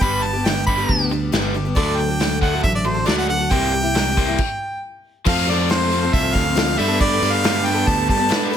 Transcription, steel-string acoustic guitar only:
0.01 G2 D3 G3 B3 D4 G4
0.33 G3 B3 D4 G4
0.45 G2 D3 G3 B3 D4 G4
0.78 G3 B3 D4 G4
1.00 G3 B3 D4 G4
1.10 G3 B3 D4 G4
1.32 G2 D3 G3 B3 D4 G4
1.54 G3 B3 D4 G4
1.65 G3 B3 D4 G4
1.75 D3 A3 D4 F#4 A4
2.08 D4 F#4 A4
2.19 D3 A3 D4 F#4 A4
2.53 D4 F#4 A4
2.74 D4 F#4 A4
2.84 A3 D4 F#4 A4
2.94 D4 F#4 A4
3.06 D3 A3 D4 F#4 A4
3.28 A3 D4 F#4 A4
3.39 D4 F#4 A4
3.51 C3 E3 G3 A#3 E4 G4
3.82 G3 A#3 E4 G4
3.94 C3 E3 G3 A#3 E4 G4
4.26 G3 A#3 E4 G4
5.25 F3 C4 F4 A4
5.47 F3 C4 F4 A4
5.69 F3 C4 F4 A4
5.90 F3 C4 F4 A4
6.02 C4 F4 A4
6.33 F3 C4 F4 A4
6.44 C4 F4 A4
6.55 F3 C4 F4 A4
6.76 A3 B3 D4 A4
6.88 A3 B3 D4 A4
7.00 G2 D3 A3 B3 D4 A4
7.21 A3 B3 D4 A4
7.43 G2 D3 A3 B3 D4 A4
7.64 A3 B3 D4 A4
7.74 A3 B3 D4 A4
8.07 A3 B3 D4 A4
8.18 A3 B3 D4 A4
8.28 G2 D3 A3 B3 D4 A4
8.50 A3 B3 D4

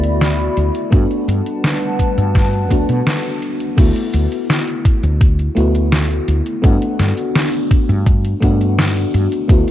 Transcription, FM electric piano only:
Already playing: A3 B3 E4 F#4
0.90 A3 B3 D4 F#4
2.69 A3 B3 D4 F#4
3.77 A3 B3 E4 F#4
5.55 A3 B3 E4 F#4
6.62 A3 B3 D4 F#4
8.40 A3 B3 D4 F#4
9.48 A3 B3 E4 F#4

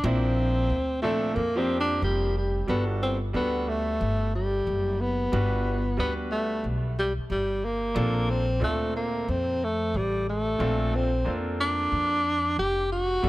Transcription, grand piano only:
0.03 F3 A#3 C4 D4 E4
1.02 A#2 F3 C4 D4 A4
1.56 F3 A#3 C4 D4 G4
2.67 G3 B3 D4 F#4 A4
3.33 G3 B3 D4 F#4 A4
5.32 G3 B3 D4 F#4 B4
5.97 G3 B3 D4 F#4 B4
7.94 A#3 C4 D4 F4 A4
8.60 A#2 C4 D4 F4 A4
10.59 A#2 C4 D4 F4 A4
11.25 A#3 C4 D4 F4 A4
13.22 G3 B3 D4 F#4 A4

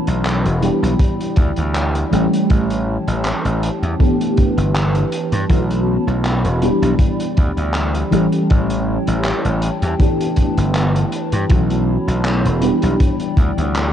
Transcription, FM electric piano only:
Already playing: E3 A3 B3 C#4 F#4
0.61 E3 G3 B3 D4 G4
2.11 E3 G3 A3 C#4 G4
3.98 E3 A3 B3 D4 G4
5.48 E3 A3 B3 C#4 F#4
6.61 E3 G3 B3 D4 G4
8.11 E3 G3 A3 C#4 G4
9.98 E3 A3 B3 D4 G4
11.49 E3 A3 B3 C#4 F#4
12.61 E3 G3 B3 D4 G4

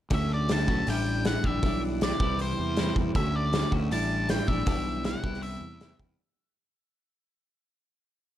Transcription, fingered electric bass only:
0.11 D2
0.68 B1
0.87 A1
1.44 A#1
1.63 B1
2.20 C2
2.59 E2
2.96 E2
3.15 D2
3.72 D2
3.91 A1
4.48 A#1
4.66 B1
5.24 C2
5.61 E2
6.00 E2

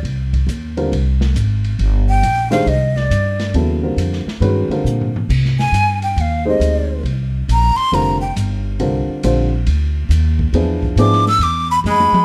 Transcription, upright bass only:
0.03 C2
0.47 D#2
0.92 C2
1.34 G#1
1.79 G1
2.23 A#1
2.66 C2
3.10 G2
3.54 D#2
3.97 F2
4.26 muted upright bass stroke
4.40 G2
4.69 muted upright bass stroke
4.84 A#2
5.29 C3
5.72 G2
6.16 D#2
6.60 D2
7.03 C2
7.48 A#1
7.76 muted upright bass stroke
7.92 F1
8.36 G1
8.80 C2
9.08 muted upright bass stroke
9.23 A#1
9.67 D2
10.09 D#2
10.53 E2
10.96 G#2
11.39 E2
11.84 F2
12.12 muted upright bass stroke

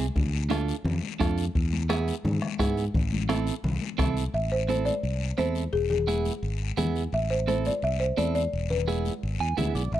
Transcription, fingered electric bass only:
0.16 D2
0.84 F2
1.20 F2
1.55 E2
2.25 G#2
2.59 G#2
2.94 A1
3.64 C2
3.99 C2
4.34 A1
5.03 C2
5.38 E2
5.73 E1
6.42 G#1
6.78 E2
7.13 A1
7.83 C2
8.18 E2
8.53 E1
9.23 G#1
9.40 E2
9.58 D2
9.75 B1
9.92 A1

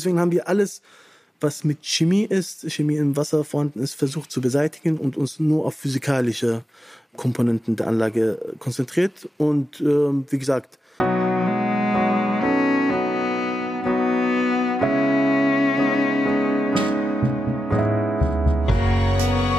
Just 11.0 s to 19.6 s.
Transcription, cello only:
11.00 F#3
11.47 G#3
12.42 C#4
12.90 B3
13.85 B3
14.80 C#4
18.70 A#3
19.18 B3

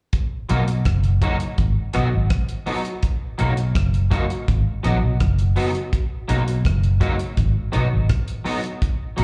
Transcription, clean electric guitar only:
0.49 F#3 A#3 D#4 F#4
1.22 F#3 A#3 D#4 F#4
1.94 F#3 B3 D#4 F#4
2.66 F#3 B3 D#4 F#4
3.38 F#3 A#3 D#4 F#4
4.11 F#3 A#3 D#4 F#4
4.83 F#3 B3 D#4 F#4
5.56 F#3 B3 D#4 F#4
6.28 F#3 A#3 D#4 F#4
7.01 F#3 A#3 D#4 F#4
7.72 F#3 B3 D#4 F#4
8.45 F#3 B3 D#4 F#4
9.17 F#3 A#3 D#4 F#4

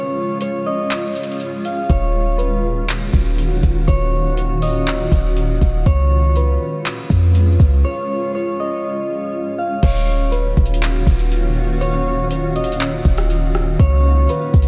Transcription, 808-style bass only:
1.90 D#1
3.13 D#1
3.63 D#1
3.88 D#1
5.12 D#1
5.61 D#1
5.86 C#2
7.10 F2
7.60 C#2
9.83 D#1
10.57 D#1
11.07 D#1
13.05 D#1
13.80 C#2
14.54 C#2

